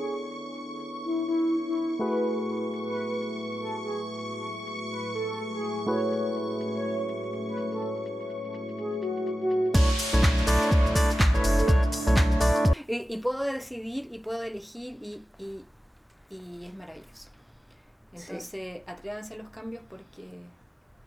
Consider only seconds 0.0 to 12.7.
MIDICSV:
0, 0, Header, 1, 8, 480
1, 0, Start_track
1, 0, Tempo, 483871
1, 67, Time_signature, 4, 2, 24, 8
1, 12631, End_track
2, 0, Start_track
2, 0, Title_t, "String machine"
2, 0, Program_c, 0, 50
2, 0, Note_on_c, 0, 85, 84
2, 1975, Note_off_c, 0, 85, 0
2, 1987, Note_on_c, 0, 85, 85
2, 9679, Note_off_c, 0, 85, 0
2, 12631, End_track
3, 0, Start_track
3, 0, Title_t, "Analog synth pad"
3, 0, Program_c, 1, 89
3, 0, Note_on_c, 1, 62, 78
3, 0, Note_on_c, 1, 69, 71
3, 0, Note_on_c, 1, 71, 70
3, 0, Note_on_c, 1, 73, 73
3, 0, Note_on_c, 1, 76, 84
3, 1949, Note_off_c, 1, 62, 0
3, 1949, Note_off_c, 1, 69, 0
3, 1949, Note_off_c, 1, 71, 0
3, 1949, Note_off_c, 1, 73, 0
3, 1987, Note_on_c, 1, 57, 81
3, 1988, Note_on_c, 1, 66, 75
3, 1988, Note_on_c, 1, 68, 73
3, 1988, Note_on_c, 1, 71, 73
3, 5789, Note_off_c, 1, 71, 0
3, 5828, Note_on_c, 1, 73, 71
3, 9628, Note_off_c, 1, 57, 0
3, 9628, Note_off_c, 1, 66, 0
3, 9628, Note_off_c, 1, 68, 0
3, 9629, Note_off_c, 1, 76, 0
3, 9630, Note_off_c, 1, 73, 0
3, 9668, Note_on_c, 1, 57, 80
3, 9668, Note_on_c, 1, 62, 75
3, 9668, Note_on_c, 1, 85, 89
3, 9669, Note_on_c, 1, 76, 74
3, 12631, Note_off_c, 1, 57, 0
3, 12631, Note_off_c, 1, 62, 0
3, 12631, Note_off_c, 1, 76, 0
3, 12631, Note_off_c, 1, 85, 0
3, 12631, End_track
4, 0, Start_track
4, 0, Title_t, "Soft synth lead"
4, 0, Program_c, 2, 80
4, 0, Note_on_c, 2, 68, 91
4, 138, Note_off_c, 2, 68, 0
4, 1027, Note_on_c, 2, 64, 89
4, 1219, Note_off_c, 2, 64, 0
4, 1266, Note_on_c, 2, 64, 94
4, 1541, Note_off_c, 2, 64, 0
4, 1651, Note_on_c, 2, 64, 97
4, 1914, Note_off_c, 2, 64, 0
4, 1986, Note_on_c, 2, 71, 102
4, 2369, Note_off_c, 2, 71, 0
4, 2852, Note_on_c, 2, 71, 93
4, 3115, Note_off_c, 2, 71, 0
4, 3572, Note_on_c, 2, 69, 89
4, 3738, Note_off_c, 2, 69, 0
4, 3813, Note_on_c, 2, 68, 93
4, 3979, Note_off_c, 2, 68, 0
4, 4866, Note_on_c, 2, 71, 90
4, 5059, Note_off_c, 2, 71, 0
4, 5107, Note_on_c, 2, 69, 96
4, 5381, Note_off_c, 2, 69, 0
4, 5493, Note_on_c, 2, 68, 99
4, 5755, Note_off_c, 2, 68, 0
4, 5827, Note_on_c, 2, 73, 103
4, 6210, Note_off_c, 2, 73, 0
4, 6694, Note_on_c, 2, 73, 94
4, 6956, Note_off_c, 2, 73, 0
4, 7412, Note_on_c, 2, 71, 88
4, 7578, Note_off_c, 2, 71, 0
4, 7653, Note_on_c, 2, 69, 91
4, 7818, Note_off_c, 2, 69, 0
4, 8708, Note_on_c, 2, 68, 88
4, 8900, Note_off_c, 2, 68, 0
4, 8948, Note_on_c, 2, 66, 93
4, 9222, Note_off_c, 2, 66, 0
4, 9333, Note_on_c, 2, 66, 98
4, 9595, Note_off_c, 2, 66, 0
4, 9667, Note_on_c, 2, 73, 104
4, 10050, Note_off_c, 2, 73, 0
4, 10534, Note_on_c, 2, 73, 96
4, 10795, Note_off_c, 2, 73, 0
4, 11255, Note_on_c, 2, 71, 93
4, 11419, Note_off_c, 2, 71, 0
4, 11495, Note_on_c, 2, 69, 96
4, 11659, Note_off_c, 2, 69, 0
4, 12549, Note_on_c, 2, 73, 91
4, 12631, Note_off_c, 2, 73, 0
4, 12631, End_track
5, 0, Start_track
5, 0, Title_t, "Tine electric piano"
5, 0, Program_c, 3, 4
5, 0, Note_on_c, 3, 59, 69
5, 0, Note_on_c, 3, 62, 68
5, 0, Note_on_c, 3, 64, 67
5, 0, Note_on_c, 3, 69, 66
5, 0, Note_on_c, 3, 73, 80
5, 1960, Note_off_c, 3, 59, 0
5, 1962, Note_off_c, 3, 62, 0
5, 1965, Note_off_c, 3, 64, 0
5, 1967, Note_off_c, 3, 69, 0
5, 1970, Note_off_c, 3, 73, 0
5, 1977, Note_on_c, 3, 57, 69
5, 1982, Note_on_c, 3, 64, 67
5, 1987, Note_on_c, 3, 66, 68
5, 1991, Note_on_c, 3, 68, 65
5, 1996, Note_on_c, 3, 71, 79
5, 5800, Note_off_c, 3, 57, 0
5, 5802, Note_off_c, 3, 64, 0
5, 5805, Note_off_c, 3, 66, 0
5, 5807, Note_off_c, 3, 68, 0
5, 5809, Note_off_c, 3, 71, 0
5, 5818, Note_on_c, 3, 57, 72
5, 5823, Note_on_c, 3, 64, 67
5, 5827, Note_on_c, 3, 66, 67
5, 5832, Note_on_c, 3, 68, 66
5, 5836, Note_on_c, 3, 71, 81
5, 9640, Note_off_c, 3, 57, 0
5, 9643, Note_off_c, 3, 64, 0
5, 9645, Note_off_c, 3, 66, 0
5, 9647, Note_off_c, 3, 68, 0
5, 9649, Note_off_c, 3, 71, 0
5, 9663, Note_on_c, 3, 57, 91
5, 9666, Note_on_c, 3, 62, 85
5, 9669, Note_on_c, 3, 64, 84
5, 9672, Note_on_c, 3, 73, 100
5, 9806, Note_off_c, 3, 57, 0
5, 9808, Note_off_c, 3, 62, 0
5, 9809, Note_off_c, 3, 64, 0
5, 9811, Note_off_c, 3, 73, 0
5, 10049, Note_on_c, 3, 57, 82
5, 10052, Note_on_c, 3, 62, 74
5, 10055, Note_on_c, 3, 64, 72
5, 10058, Note_on_c, 3, 73, 86
5, 10363, Note_off_c, 3, 57, 0
5, 10364, Note_off_c, 3, 62, 0
5, 10366, Note_off_c, 3, 64, 0
5, 10368, Note_off_c, 3, 73, 0
5, 10383, Note_on_c, 3, 57, 93
5, 10386, Note_on_c, 3, 62, 87
5, 10389, Note_on_c, 3, 64, 85
5, 10392, Note_on_c, 3, 74, 99
5, 10843, Note_off_c, 3, 57, 0
5, 10844, Note_off_c, 3, 62, 0
5, 10846, Note_off_c, 3, 64, 0
5, 10848, Note_off_c, 3, 74, 0
5, 10863, Note_on_c, 3, 57, 98
5, 10866, Note_on_c, 3, 62, 89
5, 10869, Note_on_c, 3, 64, 89
5, 10872, Note_on_c, 3, 74, 108
5, 11006, Note_off_c, 3, 57, 0
5, 11008, Note_off_c, 3, 62, 0
5, 11010, Note_off_c, 3, 64, 0
5, 11011, Note_off_c, 3, 74, 0
5, 11249, Note_on_c, 3, 57, 86
5, 11252, Note_on_c, 3, 62, 80
5, 11255, Note_on_c, 3, 64, 78
5, 11259, Note_on_c, 3, 73, 97
5, 11563, Note_off_c, 3, 57, 0
5, 11565, Note_off_c, 3, 62, 0
5, 11566, Note_off_c, 3, 64, 0
5, 11568, Note_off_c, 3, 73, 0
5, 11583, Note_on_c, 3, 57, 96
5, 11586, Note_on_c, 3, 62, 88
5, 11589, Note_on_c, 3, 64, 83
5, 11593, Note_on_c, 3, 73, 103
5, 11727, Note_off_c, 3, 57, 0
5, 11728, Note_off_c, 3, 62, 0
5, 11730, Note_off_c, 3, 64, 0
5, 11731, Note_off_c, 3, 73, 0
5, 11968, Note_on_c, 3, 57, 81
5, 11971, Note_on_c, 3, 62, 75
5, 11975, Note_on_c, 3, 64, 73
5, 11978, Note_on_c, 3, 73, 87
5, 12283, Note_off_c, 3, 57, 0
5, 12284, Note_off_c, 3, 62, 0
5, 12286, Note_off_c, 3, 64, 0
5, 12287, Note_off_c, 3, 73, 0
5, 12303, Note_on_c, 3, 57, 93
5, 12306, Note_on_c, 3, 62, 89
5, 12310, Note_on_c, 3, 64, 86
5, 12313, Note_on_c, 3, 74, 102
5, 12631, Note_off_c, 3, 57, 0
5, 12631, Note_off_c, 3, 62, 0
5, 12631, Note_off_c, 3, 64, 0
5, 12631, Note_off_c, 3, 74, 0
5, 12631, End_track
6, 0, Start_track
6, 0, Title_t, "Sub bass"
6, 0, Program_c, 4, 38
6, 9668, Note_on_c, 4, 35, 102
6, 9772, Note_off_c, 4, 35, 0
6, 10053, Note_on_c, 4, 35, 95
6, 10344, Note_off_c, 4, 35, 0
6, 10388, Note_on_c, 4, 35, 100
6, 10492, Note_off_c, 4, 35, 0
6, 10774, Note_on_c, 4, 35, 100
6, 10841, Note_off_c, 4, 35, 0
6, 11108, Note_on_c, 4, 33, 96
6, 11294, Note_off_c, 4, 33, 0
6, 11347, Note_on_c, 4, 30, 103
6, 11534, Note_off_c, 4, 30, 0
6, 11588, Note_on_c, 4, 35, 104
6, 11692, Note_off_c, 4, 35, 0
6, 11974, Note_on_c, 4, 35, 94
6, 12265, Note_off_c, 4, 35, 0
6, 12309, Note_on_c, 4, 35, 104
6, 12412, Note_off_c, 4, 35, 0
6, 12631, End_track
7, 0, Start_track
7, 0, Title_t, "Downlifter"
7, 0, Program_c, 5, 103
7, 9668, Note_on_c, 5, 60, 81
7, 12631, Note_off_c, 5, 60, 0
7, 12631, End_track
8, 0, Start_track
8, 0, Title_t, "Drums"
8, 71, Note_on_c, 9, 82, 42
8, 171, Note_off_c, 9, 82, 0
8, 217, Note_on_c, 9, 82, 21
8, 311, Note_off_c, 9, 82, 0
8, 311, Note_on_c, 9, 82, 70
8, 410, Note_off_c, 9, 82, 0
8, 457, Note_on_c, 9, 82, 31
8, 550, Note_off_c, 9, 82, 0
8, 550, Note_on_c, 9, 82, 41
8, 649, Note_off_c, 9, 82, 0
8, 696, Note_on_c, 9, 82, 20
8, 790, Note_off_c, 9, 82, 0
8, 790, Note_on_c, 9, 82, 73
8, 889, Note_off_c, 9, 82, 0
8, 936, Note_on_c, 9, 82, 31
8, 1030, Note_off_c, 9, 82, 0
8, 1030, Note_on_c, 9, 82, 41
8, 1129, Note_off_c, 9, 82, 0
8, 1270, Note_on_c, 9, 82, 70
8, 1370, Note_off_c, 9, 82, 0
8, 1416, Note_on_c, 9, 82, 32
8, 1510, Note_off_c, 9, 82, 0
8, 1510, Note_on_c, 9, 82, 42
8, 1610, Note_off_c, 9, 82, 0
8, 1656, Note_on_c, 9, 82, 20
8, 1750, Note_off_c, 9, 82, 0
8, 1750, Note_on_c, 9, 82, 73
8, 1849, Note_off_c, 9, 82, 0
8, 1896, Note_on_c, 9, 82, 32
8, 1990, Note_off_c, 9, 82, 0
8, 1990, Note_on_c, 9, 82, 42
8, 2089, Note_off_c, 9, 82, 0
8, 2230, Note_on_c, 9, 82, 70
8, 2329, Note_off_c, 9, 82, 0
8, 2376, Note_on_c, 9, 82, 30
8, 2470, Note_off_c, 9, 82, 0
8, 2470, Note_on_c, 9, 82, 41
8, 2570, Note_off_c, 9, 82, 0
8, 2616, Note_on_c, 9, 82, 20
8, 2710, Note_off_c, 9, 82, 0
8, 2710, Note_on_c, 9, 82, 74
8, 2809, Note_off_c, 9, 82, 0
8, 2856, Note_on_c, 9, 82, 32
8, 2950, Note_off_c, 9, 82, 0
8, 2950, Note_on_c, 9, 82, 41
8, 3049, Note_off_c, 9, 82, 0
8, 3190, Note_on_c, 9, 82, 71
8, 3289, Note_off_c, 9, 82, 0
8, 3336, Note_on_c, 9, 82, 32
8, 3430, Note_off_c, 9, 82, 0
8, 3430, Note_on_c, 9, 82, 42
8, 3529, Note_off_c, 9, 82, 0
8, 3576, Note_on_c, 9, 82, 19
8, 3670, Note_off_c, 9, 82, 0
8, 3670, Note_on_c, 9, 82, 73
8, 3770, Note_off_c, 9, 82, 0
8, 3816, Note_on_c, 9, 82, 31
8, 3911, Note_off_c, 9, 82, 0
8, 3911, Note_on_c, 9, 82, 44
8, 4010, Note_off_c, 9, 82, 0
8, 4057, Note_on_c, 9, 82, 22
8, 4151, Note_off_c, 9, 82, 0
8, 4151, Note_on_c, 9, 82, 73
8, 4250, Note_off_c, 9, 82, 0
8, 4297, Note_on_c, 9, 82, 32
8, 4391, Note_off_c, 9, 82, 0
8, 4391, Note_on_c, 9, 82, 42
8, 4490, Note_off_c, 9, 82, 0
8, 4538, Note_on_c, 9, 82, 22
8, 4631, Note_off_c, 9, 82, 0
8, 4631, Note_on_c, 9, 82, 74
8, 4730, Note_off_c, 9, 82, 0
8, 4777, Note_on_c, 9, 82, 33
8, 4871, Note_off_c, 9, 82, 0
8, 4871, Note_on_c, 9, 82, 42
8, 4971, Note_off_c, 9, 82, 0
8, 5111, Note_on_c, 9, 82, 75
8, 5210, Note_off_c, 9, 82, 0
8, 5257, Note_on_c, 9, 82, 33
8, 5352, Note_off_c, 9, 82, 0
8, 5352, Note_on_c, 9, 82, 44
8, 5451, Note_off_c, 9, 82, 0
8, 5497, Note_on_c, 9, 82, 21
8, 5592, Note_off_c, 9, 82, 0
8, 5592, Note_on_c, 9, 82, 75
8, 5691, Note_off_c, 9, 82, 0
8, 5737, Note_on_c, 9, 82, 33
8, 5832, Note_off_c, 9, 82, 0
8, 5832, Note_on_c, 9, 82, 46
8, 5931, Note_off_c, 9, 82, 0
8, 5977, Note_on_c, 9, 82, 22
8, 6071, Note_off_c, 9, 82, 0
8, 6071, Note_on_c, 9, 82, 78
8, 6170, Note_off_c, 9, 82, 0
8, 6217, Note_on_c, 9, 82, 32
8, 6311, Note_off_c, 9, 82, 0
8, 6311, Note_on_c, 9, 82, 44
8, 6410, Note_off_c, 9, 82, 0
8, 6457, Note_on_c, 9, 82, 22
8, 6551, Note_off_c, 9, 82, 0
8, 6551, Note_on_c, 9, 82, 82
8, 6651, Note_off_c, 9, 82, 0
8, 6697, Note_on_c, 9, 82, 33
8, 6791, Note_off_c, 9, 82, 0
8, 6791, Note_on_c, 9, 82, 44
8, 6890, Note_off_c, 9, 82, 0
8, 6937, Note_on_c, 9, 82, 22
8, 7031, Note_off_c, 9, 82, 0
8, 7031, Note_on_c, 9, 82, 82
8, 7130, Note_off_c, 9, 82, 0
8, 7177, Note_on_c, 9, 82, 35
8, 7271, Note_off_c, 9, 82, 0
8, 7271, Note_on_c, 9, 82, 44
8, 7371, Note_off_c, 9, 82, 0
8, 7417, Note_on_c, 9, 82, 22
8, 7511, Note_off_c, 9, 82, 0
8, 7511, Note_on_c, 9, 82, 78
8, 7610, Note_off_c, 9, 82, 0
8, 7657, Note_on_c, 9, 82, 35
8, 7751, Note_off_c, 9, 82, 0
8, 7751, Note_on_c, 9, 82, 45
8, 7850, Note_off_c, 9, 82, 0
8, 7896, Note_on_c, 9, 82, 22
8, 7990, Note_off_c, 9, 82, 0
8, 7990, Note_on_c, 9, 82, 77
8, 8089, Note_off_c, 9, 82, 0
8, 8136, Note_on_c, 9, 82, 34
8, 8230, Note_off_c, 9, 82, 0
8, 8230, Note_on_c, 9, 82, 44
8, 8330, Note_off_c, 9, 82, 0
8, 8377, Note_on_c, 9, 82, 22
8, 8471, Note_off_c, 9, 82, 0
8, 8471, Note_on_c, 9, 82, 82
8, 8570, Note_off_c, 9, 82, 0
8, 8616, Note_on_c, 9, 82, 36
8, 8710, Note_off_c, 9, 82, 0
8, 8710, Note_on_c, 9, 82, 44
8, 8810, Note_off_c, 9, 82, 0
8, 8856, Note_on_c, 9, 82, 23
8, 8950, Note_off_c, 9, 82, 0
8, 8950, Note_on_c, 9, 82, 81
8, 9049, Note_off_c, 9, 82, 0
8, 9096, Note_on_c, 9, 82, 36
8, 9190, Note_off_c, 9, 82, 0
8, 9190, Note_on_c, 9, 82, 47
8, 9290, Note_off_c, 9, 82, 0
8, 9336, Note_on_c, 9, 82, 22
8, 9430, Note_off_c, 9, 82, 0
8, 9430, Note_on_c, 9, 82, 82
8, 9529, Note_off_c, 9, 82, 0
8, 9576, Note_on_c, 9, 82, 34
8, 9667, Note_on_c, 9, 49, 108
8, 9668, Note_on_c, 9, 36, 120
8, 9670, Note_off_c, 9, 82, 0
8, 9670, Note_on_c, 9, 82, 48
8, 9766, Note_off_c, 9, 49, 0
8, 9767, Note_off_c, 9, 36, 0
8, 9769, Note_off_c, 9, 82, 0
8, 9816, Note_on_c, 9, 82, 24
8, 9907, Note_on_c, 9, 46, 108
8, 9910, Note_off_c, 9, 82, 0
8, 9910, Note_on_c, 9, 82, 85
8, 10006, Note_off_c, 9, 46, 0
8, 10009, Note_off_c, 9, 82, 0
8, 10056, Note_on_c, 9, 82, 34
8, 10148, Note_on_c, 9, 36, 125
8, 10148, Note_on_c, 9, 39, 126
8, 10151, Note_off_c, 9, 82, 0
8, 10151, Note_on_c, 9, 82, 46
8, 10247, Note_off_c, 9, 36, 0
8, 10248, Note_off_c, 9, 39, 0
8, 10250, Note_off_c, 9, 82, 0
8, 10296, Note_on_c, 9, 82, 23
8, 10387, Note_on_c, 9, 46, 113
8, 10390, Note_off_c, 9, 82, 0
8, 10390, Note_on_c, 9, 82, 85
8, 10486, Note_off_c, 9, 46, 0
8, 10490, Note_off_c, 9, 82, 0
8, 10536, Note_on_c, 9, 82, 37
8, 10628, Note_on_c, 9, 36, 123
8, 10631, Note_off_c, 9, 82, 0
8, 10631, Note_on_c, 9, 82, 45
8, 10727, Note_off_c, 9, 36, 0
8, 10730, Note_off_c, 9, 82, 0
8, 10776, Note_on_c, 9, 82, 24
8, 10867, Note_on_c, 9, 46, 108
8, 10868, Note_on_c, 9, 36, 61
8, 10870, Note_off_c, 9, 82, 0
8, 10870, Note_on_c, 9, 82, 85
8, 10966, Note_off_c, 9, 46, 0
8, 10967, Note_off_c, 9, 36, 0
8, 10970, Note_off_c, 9, 82, 0
8, 11016, Note_on_c, 9, 82, 36
8, 11108, Note_on_c, 9, 36, 122
8, 11108, Note_on_c, 9, 39, 127
8, 11111, Note_off_c, 9, 82, 0
8, 11111, Note_on_c, 9, 82, 48
8, 11207, Note_off_c, 9, 36, 0
8, 11207, Note_off_c, 9, 39, 0
8, 11210, Note_off_c, 9, 82, 0
8, 11256, Note_on_c, 9, 82, 23
8, 11348, Note_on_c, 9, 46, 110
8, 11351, Note_off_c, 9, 82, 0
8, 11351, Note_on_c, 9, 82, 87
8, 11447, Note_off_c, 9, 46, 0
8, 11450, Note_off_c, 9, 82, 0
8, 11497, Note_on_c, 9, 82, 38
8, 11588, Note_on_c, 9, 36, 122
8, 11591, Note_off_c, 9, 82, 0
8, 11591, Note_on_c, 9, 82, 48
8, 11687, Note_off_c, 9, 36, 0
8, 11690, Note_off_c, 9, 82, 0
8, 11737, Note_on_c, 9, 82, 23
8, 11827, Note_on_c, 9, 46, 108
8, 11830, Note_off_c, 9, 82, 0
8, 11830, Note_on_c, 9, 82, 81
8, 11927, Note_off_c, 9, 46, 0
8, 11930, Note_off_c, 9, 82, 0
8, 11977, Note_on_c, 9, 82, 34
8, 12068, Note_on_c, 9, 36, 125
8, 12068, Note_on_c, 9, 39, 126
8, 12071, Note_off_c, 9, 82, 0
8, 12071, Note_on_c, 9, 82, 45
8, 12167, Note_off_c, 9, 36, 0
8, 12167, Note_off_c, 9, 39, 0
8, 12170, Note_off_c, 9, 82, 0
8, 12216, Note_on_c, 9, 82, 23
8, 12307, Note_on_c, 9, 46, 112
8, 12310, Note_off_c, 9, 82, 0
8, 12310, Note_on_c, 9, 82, 80
8, 12406, Note_off_c, 9, 46, 0
8, 12409, Note_off_c, 9, 82, 0
8, 12456, Note_on_c, 9, 82, 36
8, 12548, Note_on_c, 9, 36, 127
8, 12550, Note_off_c, 9, 82, 0
8, 12550, Note_on_c, 9, 82, 44
8, 12631, Note_off_c, 9, 36, 0
8, 12631, Note_off_c, 9, 82, 0
8, 12631, End_track
0, 0, End_of_file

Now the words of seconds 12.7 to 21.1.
y, puedo decidir y puedo elegir y, y, y es maravilloso. Entonces, atrévanse a los cambios porque...